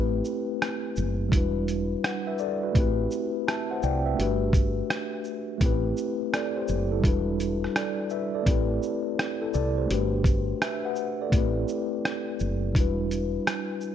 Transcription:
Already playing: A1 A3 C4 E4 G4 B4
0.25 shaker
0.62 cross-stick, closed hi-hat
0.96 F#1, shaker
1.29 E1 G3 D4 E4, kick, closed hi-hat
1.35 F#4 B4
1.68 closed hi-hat, shaker
2.04 B4 F#5, cross-stick, closed hi-hat
2.27 B4 E5
2.38 A4 D5, shaker
2.63 F#4 B4
2.72 A1 A3 C4 E4, kick, closed hi-hat
2.79 G4 B4
3.11 shaker
3.48 E5 A5, cross-stick, closed hi-hat
3.71 C5 F#5
3.83 C2 D5 G5, shaker
4.06 B4 E5
4.14 A3 D4
4.19 G1 F#4 G4, closed hi-hat
4.23 B4
4.53 kick, closed hi-hat, shaker
4.90 cross-stick, closed hi-hat
5.24 shaker
5.58 A1 A3 C4 E4, kick, closed hi-hat
5.64 G4 B4
5.97 shaker
6.33 A4 D5, cross-stick, closed hi-hat
6.56 G4 C5
6.68 F#1, shaker
6.92 E4 A4
7.00 G3 D4 E4, kick
7.04 E1 F#4, closed hi-hat
7.09 B4
7.40 closed hi-hat, shaker
7.64 cross-stick
7.76 A4 D5, cross-stick, closed hi-hat
8.10 B4 E5, shaker
8.35 A4 D5
8.43 A1 A3 C4 E4, kick, closed hi-hat
8.49 G4 B4
8.83 shaker
9.19 cross-stick, closed hi-hat
9.42 E4 A4
9.54 C2 A4 D5, shaker
9.77 G4 C5
9.86 A3 D4
9.90 G1 F#4 G4 B4, closed hi-hat
10.24 kick, closed hi-hat, shaker
10.62 B4 E5, cross-stick, closed hi-hat
10.85 B4 F#5
10.96 shaker
11.21 A4 D5
11.30 A1 A3 B3 E4, kick, closed hi-hat
11.35 C4 G4 B4
11.68 shaker
12.05 cross-stick, closed hi-hat
12.39 F#1, shaker
12.72 E1 G3 D4, kick, closed hi-hat
12.77 E4 F#4 B4
13.11 closed hi-hat, shaker
13.47 cross-stick, closed hi-hat
13.81 shaker

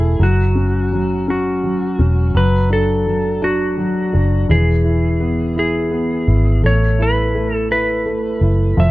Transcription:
Already playing: E1 A3 E4 G#4
0.19 F#1 F#3 F#4
0.55 C#4
0.92 F#3
1.28 C#4 F#4
1.64 F#3
1.99 E1 C#4
2.35 F#1 F#3 B4
2.70 D4 A4
3.07 F#3
3.42 D4 F#4
3.77 F#3
4.13 F#1 D4
4.49 E1 E3 G#4
4.84 E4
5.20 B3
5.56 E4 G#4
5.91 B3
6.27 G#1 E4
6.63 A1 A3 C#5
6.99 E4 B4
7.35 A3
7.56 A4
7.71 E4 B4
8.06 A3
8.41 F#1 E4
8.77 F1 F3 E5

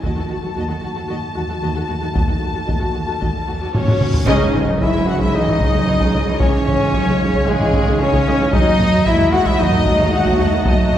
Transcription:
0.01 D#2 D#3 A3 F#4 A5, taiko
0.05 D#5
0.15 D#3 F#4
0.20 A4
0.29 D#2 D#3 F#4
0.42 D#3 F#4
0.46 A4
0.55 D#2 D#3 F#4 D#5
0.68 D#3 F#4 A4
0.82 D#2 D#3 F#4
0.95 D#3 F#4 A4
1.08 D#2 D#3 F#4 D#5
1.35 D#2 D#3 F#4
1.49 D#3 F#4 A4
1.62 D#2 D#3 F#4 D#5
1.75 D#3 F#4 A4
1.87 D#2 D#3 F#4
2.00 D#3 F#4 A4
2.14 D#2 D#3 F#4 D#5, taiko, reverse cymbal
2.28 D#3 F#4 A4
2.41 D#2 D#3 F#4
2.54 D#3 F#4 A4
2.67 D#2 D#3 F#4 D#5, taiko
2.79 D#3 F#4 A4
2.94 D#2 D#3 F#4
3.07 D#3 F#4 A4
3.19 D#2 D#3 F#4 D#5, taiko
3.47 D#2 D#3 F#4
3.60 D#3 F#4 A4
3.74 D#2 D#3 C#4 F#4 C#5 D#5, taiko low-mid
3.88 D#3 F#4 A4, taiko low-mid
4.01 D#2 D#3 F#4, taiko mid
4.14 D#3 F#4 A4, taiko low
4.26 C#2 C#3 G#3 C#4 D#4 G#4 D#5 G#5, taiko, tam-tam, impact
4.54 C#2 E3 F#3, taiko low-mid
4.67 C#2 G#3
4.80 C#2 G#3 E4 E5, taiko
4.94 C#2 G#3
5.06 C#2 E3 F#4 F#5
5.20 C#2 G#3 E4 E5, taiko
5.33 C#2 E3 G#3 D#4 D#5
5.47 C#2 E3, taiko low-mid
5.59 C#2 F#3 G#3, taiko
5.74 C#2 G#3
5.87 C#2 E3
6.00 C#2 G#3, taiko
6.13 C#2 G#3
6.26 C#2 E3
6.39 C#2 E3 G#3 C#4 C#5, taiko
6.43 C#5
6.66 C#2 E3, taiko low-mid
6.80 C#2 G#3
6.94 C#2 F#3 G#3, taiko
7.06 C#2 G#3
7.20 C#2 E3
7.33 C#2 G#3, taiko
7.46 C#2 E3 G#3 G#4
7.60 C#2 E3, taiko low-mid
7.73 C#2 D#3 G#3, taiko
7.88 C#2 G#3
8.00 C#2 E3 C#4 C#5
8.13 C#2 G#3, taiko
8.27 C#2 G#3
8.41 C#2 E3
8.51 D#2 F#3 A3 D#4 F#4 D#5 A5, taiko
8.80 D#2 D#3, taiko low-mid
8.92 D#2 F#3
9.05 D#2 F#3 G#3 E4 E5, taiko
9.19 D#2 F#3
9.32 D#2 D#3 F#4 F#5
9.45 D#2 F#3 E4 E5, taiko
9.58 D#2 F#3 D#4 D#5
9.62 D#4
9.72 D#2 D#3, taiko low-mid
9.84 D#2 F#3 G#3, taiko
9.99 D#2 F#3
10.11 D#2 D#3 F#4 F#5
10.24 D#2 F#3, taiko
10.38 D#2 F#3
10.51 D#2 D#3
10.64 D#2 F#3 D#4 D#5, taiko
10.91 D#2 D#3, taiko low-mid

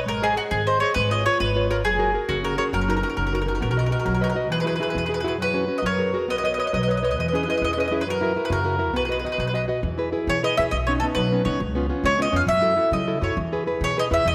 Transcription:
0.06 G#1 G#3 A#4
0.22 G#4 C5 D#5
0.36 F#4 G#4 C5 D#5
0.51 G#1 D#3 G#4
0.67 G#4 C5 D#5
0.80 G#4 C5 C#5 D#5
0.94 G#1 G#3 B4
1.11 F4 B4 C#5 D#5
1.26 F4 B4 C#5
1.40 G#1 G#3 B4
1.56 F4 B4 C#5
1.70 F4 A#4 B4 C#5
1.85 F#1 F#3 G#4
1.99 F#4 G#4 A#4
2.14 F#4 G#4 A#4
2.28 F#1 C#3 C#4 F#4
2.44 F#4 G#4 A#4
2.58 F#4 G#4 A#4 C#5
2.72 F#1 F#3 F#4 A#4
2.81 F#4 A#4
2.88 D#4 F#4 A#4
2.96 F#4 A#4
3.02 D#4 F#4 A#4
3.10 F#4 A#4
3.17 F#1 C#3 F#4 A#4
3.25 F#4 A#4
3.31 D#4 F#4 A#4
3.41 F#4 A#4
3.46 D#4 F#4 A#4
3.50 F#4
3.55 F#4 A#4
3.61 B1 B3 F#4 A#4
3.71 F#4 A#4
3.76 F#4 A#4 B4 D#5
3.86 F#4 A#4
3.91 F#4 A#4 B4 D#5
3.99 F#4 A#4
4.05 B1 F#3 F#4 A#4
4.14 F#4 A#4
4.21 F#4 A#4 B4 D#5
4.29 F#4 A#4
4.35 F#4 B4 D#5
4.50 E2 E3 G#4 B4
4.60 G#4 B4
4.64 E4 F#4 G#4 B4
4.76 G#4 B4
4.80 E4 F#4 G#4 B4
4.90 B2 G#4 B4
4.95 E2 G#4 B4
5.05 E4 F#4 G#4 B4
5.14 G#4 B4
5.20 F#4 G#4 B4
5.24 E4 G#4 B4
5.38 F#2 F#3 F#4 B4
5.54 C#4 F#4 B4
5.68 C#4 F#4 B4
5.78 B4 D#5
5.82 F#2 F#3 A#4 C#5
5.98 F#4 G#4 A#4
6.14 F#4 G#4 A#4
6.28 B1 B3 B4 D#5
6.38 B4 D#5
6.43 B4 C#5 D#5
6.53 B4 D#5
6.58 B4 C#5 D#5
6.66 B4 D#5
6.73 B1 F#3 B4 D#5
6.81 B4 D#5
6.87 B4 C#5 D#5
6.95 B4 D#5
7.03 B4 C#5 D#5
7.10 B4 D#5
7.16 E2 E3 B4
7.20 B4 D#5
7.28 B4 D#5
7.33 C#4 E4 G#4 D#5
7.38 B4
7.43 B4 D#5
7.47 C#4 E4 G#4 D#5
7.53 B4 D#5
7.62 E2 B2 B4 D#5
7.71 B4 D#5
7.77 C#4 E4 G#4 B4 D#5
7.84 B4 D#5
7.91 C#4 E4 G#4
8.00 G#4 B4
8.06 F#2 F#3 F#4
8.10 A#4
8.21 E4 F#4 A#4
8.36 E4 F#4 A#4
8.44 G#4 B4
8.50 F#2 C#3 F#4 A#4
8.64 E4 F#4 A#4
8.79 E4 F#4 A#4
8.93 B1 B3 F#4 B4
9.05 F#4 G#4 B4
9.09 G#4 B4 D#5
9.18 G#4 B4
9.24 F#4 G#4 B4 D#5
9.32 G#4 B4
9.38 B1 F#3 G#4 B4
9.47 G#4 B4
9.54 F#4 G#4 B4 D#5
9.68 F#4 B4 D#5
9.82 E2 E3
9.98 E4 G#4 B4
10.12 E4 G#4 B4
10.27 B2 E3 C#5
10.43 E4 G#4 B4 D#5
10.57 E2 E4 G#4 B4 E5
10.71 B1 B2 D#5
10.87 B3 C#4 D#4 C#5
11.00 B3 C#4 D#4 A4
11.15 B2 F#3 B4
11.32 B3 C#4 D#4
11.45 C2 B3 C#4 D#4 C#5
11.59 C#2 C#3
11.75 B3 C#4 F4
11.89 B3 C#4 F4
12.04 C#3 G#3 C#5
12.19 B3 C#4 F4 D#5
12.32 F2 B3 C#4 F4
12.36 F5
12.46 F#2 F#3 E5
12.61 E4 F#4 A4
12.76 E4 F#4 A4
12.91 C#3 F#3 D#5
13.07 E4 F#4 A4
13.21 F#2 E4 F#4 A4 C#5
13.37 E2 E3
13.52 E4 G#4 B4
13.66 E4 G#4 B4
13.81 B2 E3 C#5
13.97 E4 G#4 B4 D#5
14.11 E2 E4 G#4 B4 E5
14.25 E2 E3 D#5

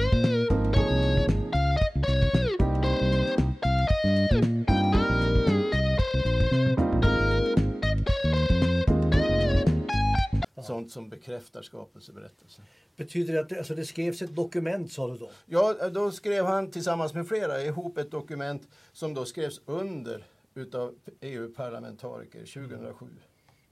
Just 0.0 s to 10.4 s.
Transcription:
Already playing: C5
0.12 A#2, kick, ride
0.24 snare, ride
0.50 G#1 F3 A#3 C4 D#4 A#4, kick, hi-hat pedal, ride
0.64 ride
0.74 C3 F3 A#3 D#4 G#4 C#5, kick, ride
0.90 C2
1.02 snare, hi-hat pedal, ride
1.17 kick, snare
1.27 G#1, snare, ride
1.53 C#2 F5, hi-hat pedal, ride
1.77 D#5
1.81 kick, ride
1.95 C#2
2.04 C#5
2.08 C2, snare, hi-hat pedal, ride
2.22 kick, ride
2.33 B1, snare, ride
2.59 C2 G3 A#3 C4 D#4 G4, kick, hi-hat pedal, ride
2.75 ride
2.84 C5, ride
3.01 C2
3.12 snare, hi-hat pedal, ride
3.27 snare, ride
3.38 C2, snare, ride
3.63 C2 F5, hi-hat pedal, ride
3.78 ride
3.88 D#5, kick, ride
4.04 G2, snare
4.16 hi-hat pedal, ride
4.31 A#2, kick, ride
4.42 snare, ride
4.68 G2 G3 A#3 C4 D#4 F4 G5, kick, hi-hat pedal, ride
4.84 ride
4.92 G3 A#3 C4 D#4 G4 A#4, kick, ride
5.09 A#1
5.21 snare, hi-hat pedal, ride
5.36 kick
5.46 G2, snare, ride
5.52 G#4
5.72 C2 D#5, hi-hat pedal, ride
5.99 C5, kick, ride
6.14 C2
6.25 A#1, hi-hat pedal, ride
6.40 kick, ride
6.51 C3, snare
6.66 high tom
6.77 G3 A#3 C4 D#4 F4, hi-hat pedal, mid tom
6.93 A#1, floor tom
7.03 G#1 G#3 A#3 C4 D#4 F4 A#4, kick, ride
7.19 G#1
7.31 hi-hat pedal, ride
7.46 ride
7.57 G#1, snare, ride
7.83 G#1 D#5, hi-hat pedal, ride
7.98 ride
8.07 C#5, muted fingered electric bass stroke, kick, ride
8.24 D#2
8.34 C5, hi-hat pedal, ride
8.50 F2, kick, ride
8.62 snare, ride
8.87 D#2 G#3 A#3 C4 D#4 F4, kick, hi-hat pedal, ride
9.02 ride
9.12 G#3 A#3 C4 D#4 F4 D#5, kick, ride
9.29 F1
9.40 snare, hi-hat pedal, ride
9.55 kick, snare
9.66 D#2, snare, ride
9.89 G#5, hi-hat pedal, ride
9.93 G#1
10.15 G5, kick, ride
10.32 G#1, snare

